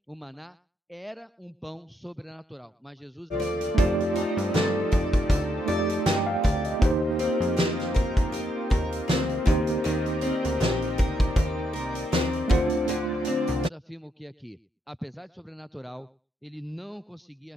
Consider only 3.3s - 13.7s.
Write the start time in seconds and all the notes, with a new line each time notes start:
Already playing: C2 D3 F3 C4 F4 A4 D5
3.40 D#2 D5, closed hi-hat
3.61 closed hi-hat
3.75 F2 F3 A3 D#4 G4, kick
3.79 C4 D#4 G4 A4 D5, closed hi-hat
4.00 closed hi-hat
4.15 D#4, closed hi-hat
4.37 G2, closed hi-hat
4.54 G2 A4, snare, closed hi-hat
4.92 F2 D5, kick, closed hi-hat
5.13 kick, closed hi-hat
5.29 D2 A4, kick, closed hi-hat
5.66 F2 A3 D#4 G4 D5, closed hi-hat
5.89 closed hi-hat
6.06 G2 D#4 G5, snare, closed hi-hat
6.26 F5
6.44 D2 D5, kick, closed hi-hat
6.65 D#5, closed hi-hat
6.80 D#2 A#3 D#4 F4 G4, kick, closed hi-hat
6.85 C5
7.19 C4, closed hi-hat
7.40 F2, closed hi-hat
7.57 G4, snare, closed hi-hat
7.80 snare, closed hi-hat
7.94 A#4, kick, closed hi-hat
8.17 kick, closed hi-hat
8.32 G4, closed hi-hat
8.70 D#2 A#4, kick, closed hi-hat
8.92 closed hi-hat
9.08 D2 C4, snare, closed hi-hat
9.29 closed hi-hat
9.45 D#2 D#3 A#3 D#4 G4 A#4 D5, kick, closed hi-hat
9.49 C5
9.67 closed hi-hat
9.84 D#2 D#3, closed hi-hat
10.06 closed hi-hat
10.21 C4, closed hi-hat
10.45 D2, closed hi-hat
10.60 A#1 G4, snare, closed hi-hat
10.82 closed hi-hat
10.98 D2 A#4, kick, closed hi-hat
11.20 kick, closed hi-hat
11.36 D#2 G4, kick, closed hi-hat
11.73 C2 A#4, closed hi-hat
11.95 closed hi-hat
12.12 D#2 C4, snare, closed hi-hat
12.33 closed hi-hat
12.48 D2 D3 F3 A3 D4 F4, kick, closed hi-hat
12.53 C5
12.70 closed hi-hat
12.88 D3, closed hi-hat
13.25 C4, closed hi-hat
13.47 C2, closed hi-hat
13.63 D4, snare, closed hi-hat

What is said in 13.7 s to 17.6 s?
afirma o que aqui? Apesar de sobrenatural, ele não conseguia